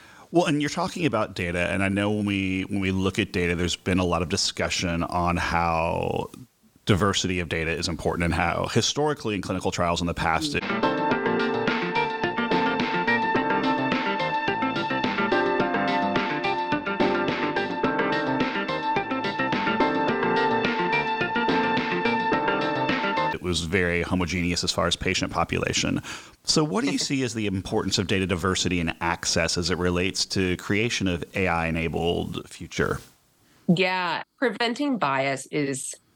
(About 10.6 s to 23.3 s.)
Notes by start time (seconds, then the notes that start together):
Already playing: D#3 C4 D4 A4 A5
10.69 A2 G3, closed hi-hat, tambourine, high conga
10.83 C2 D#3 C4 D4 A4 C5, open hi-hat, tambourine
10.98 closed hi-hat, tambourine, low conga
11.10 D3 A#3 C4 G4, muted picked electric bass stroke, kick, closed hi-hat, tambourine
11.26 A#2 F3, cross-stick, closed hi-hat, tambourine
11.39 A#3, open hi-hat, tambourine, high conga
11.54 A#2, closed hi-hat, tambourine
11.67 A#3, kick, snare, closed hi-hat, tambourine
11.82 F3, closed hi-hat, tambourine
11.95 D2 A#4, open hi-hat, tambourine
12.10 closed hi-hat, tambourine
12.24 A#1 F4, kick, closed hi-hat, tambourine
12.38 A#3, closed hi-hat, tambourine, low conga
12.50 F2 D3 F3 A#3 C4 A5, snare, open hi-hat, tambourine, high conga
12.65 F1 A#3, closed hi-hat, tambourine
12.80 kick, snare, closed hi-hat, tambourine
12.94 F3, closed hi-hat, tambourine, high conga
13.07 A#2 A#4, cross-stick, open hi-hat, tambourine
13.22 closed hi-hat, tambourine, low conga
13.34 C2 D#3 C4 D4 A4, kick, closed hi-hat, tambourine
13.50 G3, cross-stick, closed hi-hat, tambourine
13.63 C4, open hi-hat, tambourine, high conga
13.78 C3, closed hi-hat, tambourine
13.92 C4, kick, snare, closed hi-hat, tambourine
14.06 G3, closed hi-hat, tambourine
14.20 D#2 C5, open hi-hat, tambourine
14.34 closed hi-hat, tambourine
14.48 A1 G4, kick, closed hi-hat, tambourine
14.62 C4, closed hi-hat, tambourine
14.76 G3, open hi-hat, tambourine, high conga
14.90 C2 C4, closed hi-hat, tambourine
15.04 G2, kick, snare, closed hi-hat, tambourine
15.18 A2 G3, closed hi-hat, tambourine, high conga
15.31 G1 F3 C4 D4 G4, open hi-hat, tambourine
15.46 closed hi-hat, tambourine, low conga
15.59 F3 G3 C4 D4 F4, muted picked electric bass stroke, kick, closed hi-hat, tambourine
15.74 G2 D3, cross-stick, closed hi-hat, tambourine
15.88 G3, open hi-hat, tambourine, high conga
16.02 G2, closed hi-hat, tambourine
16.16 G3, kick, snare, closed hi-hat, tambourine
16.30 D3, closed hi-hat, tambourine
16.44 C2 G4, open hi-hat, tambourine
16.58 closed hi-hat, tambourine
16.72 G1 D4, kick, closed hi-hat, tambourine
16.86 G3, closed hi-hat, tambourine, low conga
16.99 G2 D3 F3 C4 D4 G4, snare, open hi-hat, tambourine, high conga
17.15 G1 G3, closed hi-hat, tambourine
17.28 kick, snare, closed hi-hat, tambourine
17.43 D3, closed hi-hat, tambourine, high conga
17.56 G1 G4, cross-stick, open hi-hat, tambourine
17.70 closed hi-hat, tambourine, low conga
17.83 C2 D#3 C4 D4 A4 A5, kick, closed hi-hat, tambourine
17.99 G3, cross-stick, closed hi-hat, tambourine
18.12 C4, open hi-hat, tambourine, high conga
18.27 C3, closed hi-hat, tambourine
18.40 C4, kick, snare, closed hi-hat, tambourine
18.55 G3, closed hi-hat, tambourine
18.68 D#2 C5, open hi-hat, tambourine
18.83 closed hi-hat, tambourine
18.96 A1 G4, kick, closed hi-hat, tambourine
19.11 C4, closed hi-hat, tambourine
19.24 G3, open hi-hat, tambourine, high conga
19.39 C2 C4, closed hi-hat, tambourine
19.52 G2, kick, snare, closed hi-hat, tambourine
19.67 A2 G3, closed hi-hat, tambourine, high conga
19.80 C2 D#3 C4 D4 A4 C5, open hi-hat, tambourine
19.95 closed hi-hat, tambourine, low conga
20.07 D3 A#3 C4 G4, muted picked electric bass stroke, kick, closed hi-hat, tambourine
20.23 A#2 F3, cross-stick, closed hi-hat, tambourine
20.36 A#3, open hi-hat, tambourine, high conga
20.51 A#2, closed hi-hat, tambourine
20.65 A#3, kick, snare, closed hi-hat, tambourine
20.79 F3, closed hi-hat, tambourine
20.93 D2 A#4, open hi-hat, tambourine
21.07 closed hi-hat, tambourine
21.21 A#1 F4, kick, closed hi-hat, tambourine
21.35 A#3, closed hi-hat, tambourine, low conga
21.48 F2 D3 F3 A#3 C4 A5, snare, open hi-hat, tambourine, high conga
21.63 F1 A#3, closed hi-hat, tambourine
21.77 kick, snare, closed hi-hat, tambourine
21.92 F3, closed hi-hat, tambourine, high conga
22.05 A#2 A#4, cross-stick, open hi-hat, tambourine
22.20 closed hi-hat, tambourine, low conga
22.32 C2 D#3 C4 D4 A4, kick, closed hi-hat, tambourine
22.47 G3, cross-stick, closed hi-hat, tambourine
22.61 C4, open hi-hat, tambourine, high conga
22.75 C3, closed hi-hat, tambourine
22.89 C4, kick, snare, closed hi-hat, tambourine
23.03 G3, closed hi-hat, tambourine
23.17 D#2 C5, open hi-hat, tambourine